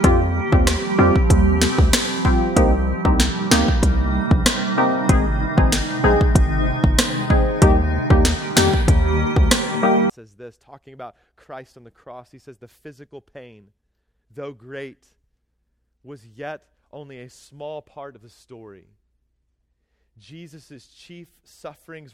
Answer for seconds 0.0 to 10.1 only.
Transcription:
0.00 0.41 F2 loud
0.00 5.05 G3 medium
0.00 0.19 G3 loud
0.00 0.19 C4 medium
0.00 2.53 G4 medium
0.00 kick loud
0.00 closed hi-hat medium
0.04 2.54 F3 medium
0.04 2.54 C4 medium
0.04 0.19 F4 medium
0.04 0.19 G4 loud
0.52 0.76 D#2 medium
0.52 0.66 G3 medium
0.52 0.66 C4 medium
0.52 0.66 F4 medium
0.52 0.66 G4 medium
0.52 kick loud
0.67 cross-stick medium
0.67 snare medium
0.67 closed hi-hat medium
0.98 1.11 F2 loud
0.98 1.14 G3 medium
0.98 1.14 C4 medium
0.98 1.14 F4 medium
0.98 1.14 G4 medium
1.16 kick medium
1.30 1.67 D#2 medium
1.30 kick loud
1.30 closed hi-hat medium
1.62 snare medium
1.78 1.90 D2 medium
1.78 kick medium
1.93 cross-stick medium
1.93 snare loud
1.93 closed hi-hat medium
2.25 2.54 G3 medium
2.25 2.54 C4 medium
2.25 2.54 F4 medium
2.25 2.54 G4 medium
2.25 kick medium
2.56 2.93 C2 loud
2.56 7.58 C3 medium
2.56 2.72 A#3 loud
2.56 5.07 A#3 medium
2.56 2.72 C4 medium
2.56 7.58 D#4 medium
2.56 2.72 D#4 medium
2.56 2.72 G4 loud
2.56 kick loud
2.56 closed hi-hat medium
3.05 3.29 C2 medium
3.05 3.18 A#3 medium
3.05 3.18 C4 medium
3.05 3.18 D#4 medium
3.05 3.19 G4 medium
3.05 kick medium
3.20 snare medium
3.20 closed hi-hat medium
3.51 3.64 D2 medium
3.51 3.66 A#3 medium
3.51 3.66 C4 medium
3.51 3.67 D#4 medium
3.51 3.67 G4 medium
3.51 snare loud
3.68 kick medium
3.83 4.19 C2 medium
3.83 kick loud
3.83 closed hi-hat medium
4.31 4.42 A#1 medium
4.31 kick medium
4.46 cross-stick medium
4.46 snare loud
4.46 closed hi-hat medium
4.77 5.07 A#3 medium
4.77 5.07 C4 medium
4.77 5.07 D#4 medium
4.77 5.07 G4 medium
5.09 5.46 G#1 loud
5.09 10.10 D#3 medium
5.09 5.24 G#3 medium
5.09 7.59 G#3 medium
5.09 5.24 C4 medium
5.09 5.24 D#4 medium
5.09 5.25 G#4 loud
5.09 kick loud
5.09 closed hi-hat medium
5.57 5.82 G#1 medium
5.57 5.71 G#3 medium
5.57 5.71 C4 medium
5.57 5.71 D#4 medium
5.57 5.71 G#4 medium
5.57 kick loud
5.72 snare medium
5.72 closed hi-hat medium
6.04 6.17 A#1 medium
6.04 6.19 G#3 medium
6.04 6.19 C4 medium
6.04 6.19 D#4 medium
6.04 6.19 G#4 medium
6.21 kick medium
6.35 6.72 G#1 medium
6.35 kick loud
6.35 closed hi-hat medium
6.84 6.95 G1 medium
6.84 kick medium
6.99 cross-stick medium
6.99 snare loud
6.99 closed hi-hat medium
7.30 7.59 G#3 medium
7.30 7.59 C4 medium
7.30 7.60 D#4 medium
7.30 7.60 G#4 medium
7.30 kick medium
7.61 7.98 D#2 loud
7.61 7.77 G3 loud
7.61 10.10 G3 medium
7.61 7.77 A#3 medium
7.61 10.10 A#3 medium
7.61 7.77 D#4 medium
7.61 10.10 G4 medium
7.61 7.77 G4 loud
7.61 kick loud
7.61 closed hi-hat medium
8.10 8.34 D#2 loud
8.10 8.23 G3 medium
8.10 8.24 A#3 medium
8.10 8.24 D#4 medium
8.10 8.24 G4 medium
8.10 kick loud
8.25 snare medium
8.25 closed hi-hat medium
8.56 8.69 F2 loud
8.56 8.72 G3 medium
8.56 8.72 A#3 medium
8.56 8.72 D#4 medium
8.56 8.72 G4 medium
8.56 snare loud
8.74 kick medium
8.88 9.25 D#2 loud
8.88 kick loud
8.88 closed hi-hat medium
9.36 9.48 D2 medium
9.36 kick medium
9.51 cross-stick loud
9.51 snare loud
9.51 closed hi-hat medium
9.83 10.10 G3 medium
9.83 10.10 A#3 medium
9.83 10.10 D#4 medium
9.83 10.10 G4 medium

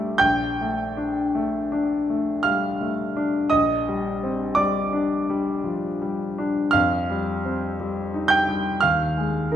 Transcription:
0.00 0.18 A#1 medium
0.00 0.24 G3 soft
0.00 0.24 A3 soft
0.00 0.24 C4 soft
0.00 0.24 D4 soft
0.00 0.16 D5 medium
0.00 0.20 D6 medium
0.18 3.47 A#1 soft
0.18 2.41 G5 medium
0.18 2.45 G6 medium
0.61 1.21 A3 soft
0.97 1.57 D4 soft
1.35 1.95 A3 soft
1.72 2.31 D4 soft
2.10 2.67 A3 soft
2.43 2.81 G3 soft
2.43 3.47 F5 medium
2.43 3.50 F6 medium
2.81 3.37 A3 soft
3.17 3.52 D4 soft
3.50 6.71 A#1 soft
3.50 4.52 D#5 medium
3.50 4.56 D#6 medium
3.88 4.44 G3 soft
4.23 4.79 C4 soft
4.55 5.14 G3 soft
4.55 5.60 D5 medium
4.55 5.64 D6 medium
4.93 5.50 D4 soft
5.30 5.87 G3 soft
5.64 6.01 F3 soft
6.02 6.61 G3 soft
6.38 6.75 D4 soft
6.71 8.79 F2 soft
6.71 8.27 F5 medium
6.71 8.30 F6 medium
7.10 7.66 G3 soft
7.45 8.01 C4 soft
7.80 8.35 G3 soft
8.14 8.69 D#4 soft
8.28 8.79 G5 medium
8.28 8.81 G6 medium
8.49 8.83 G3 soft
8.81 9.55 D#2 soft
8.81 9.55 F5 medium
8.81 9.55 F6 medium
9.18 9.55 G#3 soft
9.52 9.55 D#4 soft
9.52 9.55 A#4 soft

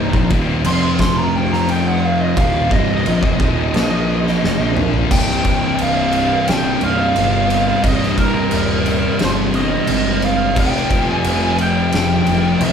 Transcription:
0.00 0.10 C1 medium
0.00 0.12 C2 loud
0.00 0.12 G2 loud
0.00 0.13 C3 loud
0.00 0.62 C4 medium
0.00 0.28 D#4 loud
0.00 0.61 G4 loud
0.00 0.63 D5 medium
0.12 0.30 A#1 loud
0.12 0.29 A#2 loud
0.12 0.30 F3 loud
0.12 kick loud
0.29 0.63 D#1 medium
0.29 0.63 D#2 loud
0.29 0.64 A#2 loud
0.29 0.64 D#3 loud
0.29 kick loud
0.29 crash medium
0.64 2.33 F1 medium
0.64 2.35 F2 medium
0.64 2.36 C3 loud
0.64 2.36 F3 loud
0.64 2.35 F4 medium
0.64 2.34 C5 medium
0.64 2.34 G5 loud
0.64 0.83 C6 medium
0.64 crash loud
0.99 1.16 C6 loud
0.99 kick loud
0.99 snare loud
0.99 crash medium
1.18 1.36 A#5 loud
1.36 1.52 G5 medium
1.53 1.70 A#5 medium
1.53 snare soft
1.68 1.87 G5 medium
1.68 crash medium
1.87 2.05 F#5 medium
2.05 2.20 F5 medium
2.20 2.36 D#5 loud
2.35 2.69 D#1 medium
2.35 2.69 D#2 medium
2.35 2.70 A#2 loud
2.35 2.70 D#3 loud
2.35 3.72 C4 medium
2.35 3.72 G4 medium
2.35 3.73 D#5 medium
2.35 2.71 F5 loud
2.35 kick loud
2.35 crash medium
2.70 3.03 C1 medium
2.70 3.03 C2 loud
2.70 3.04 G2 medium
2.70 3.04 C3 loud
2.70 4.73 D#5 loud
2.70 kick loud
3.04 3.22 A#1 loud
3.04 3.20 A#2 loud
3.04 3.21 F3 loud
3.04 crash medium
3.20 3.39 F1 loud
3.20 3.37 F2 loud
3.20 3.38 C3 loud
3.20 kick loud
3.38 3.72 D#1 loud
3.38 3.72 D#2 medium
3.38 3.72 A#2 loud
3.38 3.73 D#3 loud
3.38 kick loud
3.74 4.38 A#1 loud
3.74 4.41 A#2 loud
3.74 4.41 F3 medium
3.74 4.42 A#3 loud
3.74 4.42 A#3 medium
3.74 4.42 F4 medium
3.74 4.42 C5 medium
3.74 snare loud
3.74 crash medium
4.27 snare soft
4.42 4.59 F1 loud
4.42 4.58 F2 medium
4.42 4.59 C3 loud
4.42 5.10 C4 medium
4.42 5.10 G4 medium
4.42 5.10 D#5 medium
4.42 snare medium
4.59 5.07 A#1 medium
4.59 5.08 A#2 loud
4.59 5.09 F3 loud
4.59 5.10 A#3 loud
4.77 mid tom medium
4.94 floor tom medium
5.08 5.65 C1 medium
5.08 6.78 C2 loud
5.08 6.79 G2 medium
5.08 6.79 C3 loud
5.08 12.72 G3 medium
5.08 10.53 C4 medium
5.08 10.53 D#5 medium
5.08 5.81 G5 loud
5.08 kick loud
5.08 crash loud
5.30 snare soft
5.44 kick medium
5.44 crash medium
5.78 6.33 C1 medium
5.78 6.45 F5 loud
5.78 crash medium
6.12 crash medium
6.48 6.75 C1 loud
6.48 6.83 G5 loud
6.48 snare loud
6.48 crash medium
6.80 7.09 C1 medium
6.80 7.14 G2 medium
6.80 7.13 C3 medium
6.80 7.81 F5 loud
6.80 crash medium
6.85 7.14 C2 medium
7.15 7.70 G1 loud
7.15 7.82 C2 medium
7.15 7.82 G2 medium
7.15 7.84 C3 medium
7.15 crash medium
7.50 crash medium
7.83 8.38 C1 medium
7.83 9.52 C2 loud
7.83 9.53 G2 loud
7.83 9.50 C3 loud
7.83 8.15 D#5 loud
7.83 kick loud
7.83 crash medium
8.03 snare soft
8.18 9.24 A#4 loud
8.18 kick medium
8.18 crash medium
8.51 9.07 D#1 medium
8.51 crash medium
8.86 crash medium
9.19 9.75 G1 medium
9.19 9.30 C5 loud
9.19 snare loud
9.19 crash medium
9.52 9.86 G2 medium
9.52 9.85 C3 loud
9.52 10.19 D#5 loud
9.52 crash medium
9.56 9.84 C2 medium
9.86 10.56 G#1 loud
9.86 10.53 C2 medium
9.86 10.54 G2 medium
9.86 crash medium
9.90 10.55 C3 medium
10.22 10.58 F5 loud
10.22 crash medium
10.54 11.10 F1 loud
10.54 12.24 F2 loud
10.54 12.25 C3 loud
10.54 12.72 F3 medium
10.54 12.72 C4 medium
10.54 kick loud
10.54 crash loud
10.58 12.24 F3 loud
10.58 11.08 G5 loud
10.76 snare soft
10.90 kick loud
10.90 crash medium
11.09 11.56 G#5 loud
11.24 11.78 F1 medium
11.24 crash medium
11.58 12.58 G5 loud
11.58 crash medium
11.92 12.20 F1 loud
11.92 snare loud
11.92 crash medium
12.25 12.54 F1 medium
12.25 12.58 F2 medium
12.25 12.59 C3 medium
12.25 12.63 F3 loud
12.25 crash medium
12.59 12.72 C2 loud
12.59 12.72 F2 medium
12.59 12.72 C3 medium
12.59 12.72 F3 medium
12.59 12.72 F5 loud
12.59 crash medium

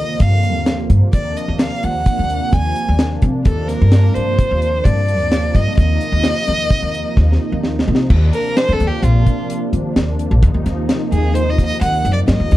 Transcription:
0.00 0.14 D#2 medium
0.00 1.09 C3 medium
0.00 1.10 D3 medium
0.00 1.09 F3 medium
0.00 1.10 A#3 medium
0.00 0.23 D#5 medium
0.20 0.55 G2 medium
0.20 0.67 F5 medium
0.20 kick medium
0.20 closed hi-hat medium
0.43 closed hi-hat medium
0.55 0.84 D#2 medium
0.66 snare medium
0.66 closed hi-hat medium
0.90 1.00 G2 medium
0.90 kick medium
0.90 closed hi-hat medium
1.13 1.32 D#2 medium
1.13 3.41 C3 medium
1.13 3.42 F3 medium
1.13 3.42 A#3 medium
1.13 3.42 D4 medium
1.13 1.38 D5 medium
1.13 kick medium
1.13 closed hi-hat medium
1.36 1.60 D#5 medium
1.36 closed hi-hat medium
1.48 1.67 D#2 medium
1.59 1.85 F5 medium
1.59 snare medium
1.59 closed hi-hat medium
1.83 2.02 D#2 medium
1.83 2.54 F#5 medium
1.83 closed hi-hat soft
2.06 kick medium
2.06 closed hi-hat medium
2.19 2.38 D#2 medium
2.30 closed hi-hat soft
2.52 2.72 D#2 medium
2.52 2.99 G#5 medium
2.52 kick loud
2.52 closed hi-hat medium
2.76 closed hi-hat soft
2.88 3.17 D#2 medium
2.99 snare loud
2.99 closed hi-hat medium
3.22 3.41 C3 medium
3.22 kick medium
3.22 closed hi-hat medium
3.45 3.74 D#2 medium
3.45 5.74 C3 medium
3.45 5.74 F3 medium
3.45 5.75 A#3 medium
3.45 5.75 D4 medium
3.45 3.69 A4 medium
3.45 kick loud
3.45 closed hi-hat medium
3.68 4.16 A#4 medium
3.68 snare soft
3.68 closed hi-hat medium
3.81 4.10 G2 medium
3.92 snare medium
3.92 closed hi-hat medium
4.14 4.35 G2 medium
4.14 4.85 C5 medium
4.14 closed hi-hat medium
4.39 kick medium
4.39 closed hi-hat medium
4.51 4.79 D#2 medium
4.62 closed hi-hat medium
4.84 5.20 G2 medium
4.84 5.57 D5 medium
4.84 kick medium
4.84 closed hi-hat medium
5.08 closed hi-hat medium
5.20 5.49 D#2 medium
5.32 snare medium
5.32 closed hi-hat medium
5.55 5.64 G2 medium
5.55 5.77 D#5 medium
5.55 kick medium
5.55 snare soft
5.55 closed hi-hat medium
5.77 5.97 D#2 medium
5.77 8.06 C3 medium
5.77 8.06 F3 medium
5.77 8.06 A#3 medium
5.77 8.07 D#4 medium
5.77 7.60 D#5 loud
5.77 kick medium
5.77 closed hi-hat medium
6.01 closed hi-hat medium
6.12 6.32 D#2 medium
6.24 snare medium
6.24 closed hi-hat medium
6.47 6.67 D#2 medium
6.47 snare soft
6.47 closed hi-hat soft
6.70 kick medium
6.70 closed hi-hat medium
6.82 7.02 D#2 medium
6.94 closed hi-hat soft
7.17 7.36 D#2 medium
7.17 kick medium
7.17 snare soft
7.32 snare soft
7.52 7.81 D#2 medium
7.63 snare medium
7.79 snare medium
7.88 8.07 C3 medium
7.95 snare medium
8.09 8.29 D#2 loud
8.09 10.38 C3 medium
8.09 10.38 F3 medium
8.09 10.38 A#3 medium
8.09 10.39 D4 medium
8.09 kick medium
8.09 crash medium
8.33 8.58 A#4 medium
8.33 closed hi-hat medium
8.56 8.74 C5 medium
8.56 snare medium
8.56 closed hi-hat medium
8.69 8.78 D#2 medium
8.69 8.89 A4 medium
8.80 8.90 D#2 medium
8.80 closed hi-hat medium
8.87 9.05 G4 medium
9.02 9.22 A#1 medium
9.02 9.50 F4 medium
9.02 closed hi-hat medium
9.26 kick medium
9.26 closed hi-hat medium
9.50 closed hi-hat medium
9.73 9.92 D#3 medium
9.73 closed hi-hat medium
9.96 10.25 D#2 medium
9.96 snare medium
9.96 closed hi-hat medium
10.19 closed hi-hat medium
10.31 10.41 A#1 medium
10.42 10.52 D#2 loud
10.42 12.57 C3 medium
10.42 12.57 F3 medium
10.42 12.57 A#3 medium
10.42 12.57 D#4 medium
10.42 kick loud
10.42 closed hi-hat medium
10.54 10.64 D#2 medium
10.66 10.85 D#2 medium
10.66 snare soft
10.66 closed hi-hat medium
10.89 snare medium
10.89 closed hi-hat medium
11.12 11.69 D#2 medium
11.12 11.36 G#4 medium
11.12 closed hi-hat medium
11.34 11.51 C5 medium
11.34 closed hi-hat medium
11.50 11.65 D#5 medium
11.58 kick medium
11.58 closed hi-hat medium
11.66 11.80 D#5 medium
11.81 12.00 D#2 loud
11.81 12.11 F#5 medium
11.81 closed hi-hat medium
12.05 12.24 F#2 medium
12.05 closed hi-hat medium
12.13 12.20 D5 medium
12.28 12.37 F#2 medium
12.28 12.57 D#5 medium
12.28 snare medium
12.28 closed hi-hat medium
12.40 12.49 D#2 medium
12.51 12.57 D#2 medium
12.51 closed hi-hat medium

